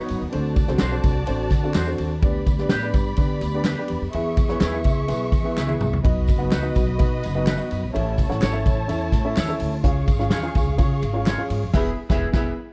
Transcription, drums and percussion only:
0.08 ride, tambourine
0.32 ride
0.56 kick, ride, tambourine
0.67 snare
0.78 snare, clap, ride, tambourine
1.03 kick, ride, tambourine
1.26 ride, tambourine
1.50 kick, snare, ride, tambourine
1.74 snare, clap, ride, tambourine
1.98 ride, tambourine
2.23 kick, ride, tambourine
2.47 kick, ride, tambourine
2.58 snare
2.69 snare, clap, ride, tambourine
2.94 kick, ride, tambourine
3.17 kick, ride, tambourine
3.41 snare, ride, tambourine
3.64 snare, clap, ride, tambourine
3.88 ride
4.13 ride
4.37 kick, ride, tambourine
4.49 snare
4.61 snare, clap, ride, tambourine
4.84 kick, ride, tambourine
5.08 ride, tambourine
5.32 kick, ride, tambourine
5.57 snare, clap, tambourine
5.69 high tom
5.81 mid tom, tambourine
5.93 floor tom
6.05 kick, ride
6.28 kick, ride, tambourine, muted conga
6.52 snare, clap, ride, tambourine, high conga
6.75 kick, ride, tambourine, muted conga, low conga
6.87 low conga
6.99 kick, ride, tambourine, muted conga
7.23 ride, tambourine
7.47 snare, clap, ride, tambourine, high conga
7.59 high conga
7.71 ride, tambourine
7.95 ride, tambourine
8.18 kick, ride, tambourine, muted conga
8.31 snare
8.41 snare, clap, ride, tambourine, high conga
8.66 kick, ride, tambourine, muted conga, low conga
8.89 ride, tambourine
9.12 kick, snare, ride, tambourine
9.37 snare, clap, ride, tambourine, high conga
9.48 high conga
9.60 open hi-hat, ride, tambourine
9.84 kick, hi-hat pedal, ride, tambourine
10.07 kick, ride, tambourine, muted conga
10.20 snare
10.31 snare, clap, ride, tambourine, high conga
10.55 kick, ride, tambourine, muted conga, low conga
10.67 low conga
10.78 kick, ride, tambourine, muted conga
11.02 ride, tambourine
11.27 snare, clap, ride, tambourine, high conga
11.38 high conga
11.50 open hi-hat, ride, tambourine
11.73 kick, snare, crash
12.10 kick, snare
12.34 kick, snare

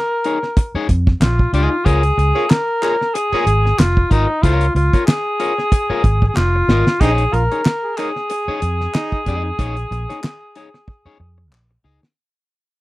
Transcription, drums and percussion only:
0.24 closed hi-hat
0.43 snare
0.57 kick, closed hi-hat
0.89 kick, closed hi-hat
1.07 kick, snare
1.21 snare, clap, closed hi-hat
1.39 kick
1.54 closed hi-hat
1.86 kick, closed hi-hat
2.03 closed hi-hat
2.19 closed hi-hat
2.50 snare, clap, closed hi-hat
2.83 clap, closed hi-hat
3.01 snare
3.15 closed hi-hat
3.47 closed hi-hat
3.66 snare
3.79 snare, clap, closed hi-hat
3.97 kick
4.11 kick, closed hi-hat
4.43 kick, closed hi-hat
4.61 closed hi-hat
4.76 closed hi-hat
4.93 kick, snare, closed hi-hat
5.08 snare, clap, closed hi-hat
5.40 closed hi-hat
5.58 snare
5.72 kick, closed hi-hat
6.04 kick, closed hi-hat
6.22 kick
6.37 snare, clap
6.69 snare
6.87 snare
7.01 kick, closed hi-hat
7.18 closed hi-hat
7.34 closed hi-hat
7.52 closed hi-hat
7.65 snare, clap, closed hi-hat
7.97 clap, closed hi-hat
8.16 snare
8.30 closed hi-hat
8.62 closed hi-hat
8.81 snare
8.94 snare, clap, closed hi-hat
9.12 kick
9.26 kick, closed hi-hat
9.59 kick, closed hi-hat
9.77 closed hi-hat
9.92 closed hi-hat
10.10 snare, closed hi-hat
10.23 snare, clap, closed hi-hat
10.55 closed hi-hat
10.74 snare
10.88 kick
11.52 clap
12.03 snare

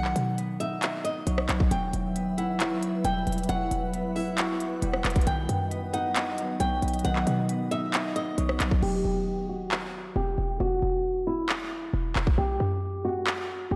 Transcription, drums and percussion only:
0.05 clap
0.16 closed hi-hat
0.38 closed hi-hat
0.60 closed hi-hat
0.82 clap, closed hi-hat
1.05 closed hi-hat
1.27 closed hi-hat
1.38 cross-stick
1.49 clap, closed hi-hat
1.60 kick
1.71 closed hi-hat
1.93 closed hi-hat
2.16 closed hi-hat
2.38 closed hi-hat
2.60 clap, closed hi-hat
2.83 closed hi-hat
3.05 closed hi-hat
3.27 closed hi-hat
3.32 closed hi-hat
3.38 closed hi-hat
3.43 closed hi-hat
3.49 closed hi-hat
3.71 closed hi-hat
3.94 closed hi-hat
4.16 open hi-hat
4.38 clap, closed hi-hat
4.60 closed hi-hat
4.82 closed hi-hat
4.93 cross-stick
5.05 clap, closed hi-hat
5.10 closed hi-hat
5.16 kick, closed hi-hat
5.21 closed hi-hat
5.27 closed hi-hat
5.49 closed hi-hat
5.71 closed hi-hat
5.94 closed hi-hat
6.16 clap, closed hi-hat
6.38 closed hi-hat
6.60 closed hi-hat
6.82 closed hi-hat
6.88 closed hi-hat
6.94 closed hi-hat
6.99 closed hi-hat
7.05 closed hi-hat
7.16 clap
7.27 closed hi-hat
7.49 closed hi-hat
7.71 closed hi-hat
7.94 clap, closed hi-hat
8.16 closed hi-hat
8.38 closed hi-hat
8.49 cross-stick
8.60 clap, closed hi-hat
8.71 kick
8.83 crash
9.71 clap
11.49 clap
12.16 clap
12.27 kick
13.27 clap

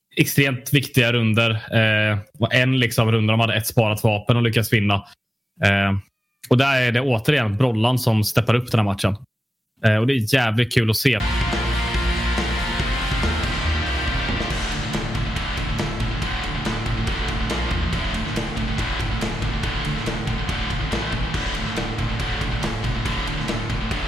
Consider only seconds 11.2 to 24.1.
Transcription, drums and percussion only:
11.31 open hi-hat
11.41 kick
11.52 snare, open hi-hat
11.73 open hi-hat
11.94 kick, open hi-hat
12.16 open hi-hat
12.37 snare, open hi-hat
12.59 open hi-hat
12.80 kick, open hi-hat
13.01 open hi-hat
13.12 kick
13.22 snare, open hi-hat
13.43 kick, crash
13.86 open hi-hat
14.08 kick
14.29 mid tom
14.40 snare
14.50 kick, crash
14.72 ride
14.93 snare, ride
15.15 kick, ride
15.36 kick, ride
15.57 kick, ride
15.78 snare, ride
16.00 kick, ride
16.22 kick, ride
16.44 ride
16.65 snare, ride
16.86 kick, ride
17.07 kick, ride
17.28 kick, ride
17.50 snare, ride
17.71 kick, ride
17.93 kick, ride
18.14 ride
18.27 snare
18.36 snare, ride
18.57 kick, ride
18.78 kick, ride
19.00 kick, ride
19.21 snare, ride
19.42 kick, ride
19.63 kick, ride
19.85 ride
19.97 snare
20.06 snare, ride
20.27 kick, ride
20.49 kick, ride
20.70 kick, ride
20.92 snare, ride
21.12 kick, ride
21.34 kick, crash
21.55 ride
21.67 snare
21.76 snare, ride
21.98 kick, ride
22.20 kick, ride
22.41 kick, ride
22.63 snare, ride
22.84 kick, ride
23.06 kick, ride
23.27 ride
23.40 snare
23.48 snare, ride
23.70 kick, ride
23.91 kick, ride

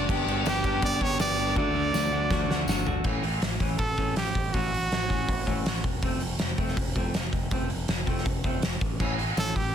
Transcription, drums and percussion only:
0.09 kick, crash
0.28 crash
0.46 snare, tambourine, crash
0.64 kick, crash
0.82 kick, crash
1.01 kick, crash
1.19 snare, tambourine, crash
1.37 crash
1.56 kick, high tom
1.94 snare, tambourine
2.31 kick, snare
2.51 snare
2.68 snare, tambourine
2.87 floor tom
3.04 kick, crash
3.23 open hi-hat
3.42 snare, open hi-hat
3.60 kick, open hi-hat
3.78 kick, open hi-hat
3.98 kick, open hi-hat
4.16 snare, open hi-hat
4.27 snare
4.35 kick
4.54 kick, open hi-hat
4.74 open hi-hat
4.92 snare, open hi-hat
5.10 kick, open hi-hat
5.29 kick, open hi-hat
5.47 kick, open hi-hat
5.66 snare, open hi-hat
5.76 snare
5.84 kick, open hi-hat
6.02 kick, open hi-hat
6.20 open hi-hat
6.39 snare, open hi-hat
6.58 kick, open hi-hat
6.68 snare
6.77 kick, open hi-hat
6.96 kick, open hi-hat
7.14 snare, open hi-hat
7.33 kick, open hi-hat
7.51 kick, open hi-hat
7.70 open hi-hat
7.88 snare, open hi-hat
8.07 kick, open hi-hat
8.18 snare
8.26 kick, open hi-hat
8.44 kick, open hi-hat
8.62 snare, open hi-hat
8.81 kick, open hi-hat
9.00 kick, crash
9.19 open hi-hat
9.37 snare, open hi-hat, tambourine
9.56 kick, open hi-hat

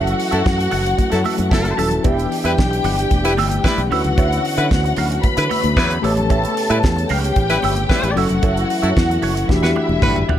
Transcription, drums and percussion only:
0.07 closed hi-hat
0.20 open hi-hat
0.32 closed hi-hat
0.46 kick, snare, muted conga
0.59 closed hi-hat, muted conga
0.71 open hi-hat, low conga
0.86 closed hi-hat
0.98 kick, closed hi-hat, muted conga, high conga
1.12 snare, closed hi-hat, muted conga
1.25 open hi-hat, high conga
1.38 closed hi-hat, high conga
1.51 kick, snare, high conga
1.64 closed hi-hat, muted conga, high conga
1.79 open hi-hat
1.91 closed hi-hat, low conga
2.04 kick, closed hi-hat, muted conga
2.19 closed hi-hat, muted conga
2.32 open hi-hat
2.45 closed hi-hat
2.58 kick, snare, muted conga
2.73 closed hi-hat
2.84 open hi-hat, low conga
2.99 closed hi-hat
3.11 kick, closed hi-hat, muted conga, high conga
3.25 snare, closed hi-hat, muted conga
3.38 open hi-hat, high conga
3.51 closed hi-hat, high conga
3.64 kick, snare, muted conga, high conga
3.77 closed hi-hat, high conga
3.92 open hi-hat
4.04 closed hi-hat, low conga
4.17 kick, closed hi-hat, muted conga
4.33 closed hi-hat
4.45 open hi-hat
4.58 closed hi-hat
4.71 kick, snare, muted conga
4.84 closed hi-hat, muted conga
4.96 open hi-hat, low conga
5.12 closed hi-hat
5.23 kick, closed hi-hat, muted conga, high conga
5.37 closed hi-hat
5.51 open hi-hat, high conga
5.63 closed hi-hat, high conga
5.77 kick, snare, muted conga, high conga
5.90 closed hi-hat, high conga
6.04 open hi-hat
6.17 closed hi-hat, low conga
6.30 kick, closed hi-hat, muted conga
6.43 closed hi-hat, muted conga
6.57 open hi-hat
6.71 closed hi-hat
6.83 kick, snare, muted conga
6.96 closed hi-hat, muted conga
7.09 open hi-hat, low conga
7.24 closed hi-hat
7.36 kick, closed hi-hat, high conga
7.50 snare, closed hi-hat, muted conga
7.62 open hi-hat, high conga
7.76 closed hi-hat, high conga
7.89 kick, snare, high conga
8.03 closed hi-hat, muted conga, high conga
8.17 open hi-hat
8.29 closed hi-hat, low conga
8.43 kick, closed hi-hat
8.57 closed hi-hat, muted conga
8.70 open hi-hat
8.83 closed hi-hat
8.96 kick, snare, muted conga
9.11 closed hi-hat
9.22 open hi-hat, low conga
9.37 closed hi-hat
9.49 kick, snare, muted conga, high conga
9.64 snare, muted conga
9.76 high conga
9.89 high conga
10.02 kick, mid tom, high conga
10.16 mid tom, muted conga, high conga
10.29 floor tom

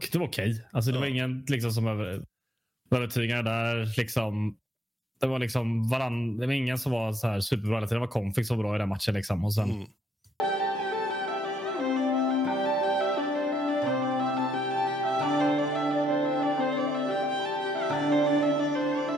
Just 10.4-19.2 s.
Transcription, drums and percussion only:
10.42 low woodblock
11.10 high woodblock
11.79 low woodblock
12.47 high woodblock
13.84 high woodblock
15.21 high woodblock
16.57 high woodblock
17.91 high woodblock

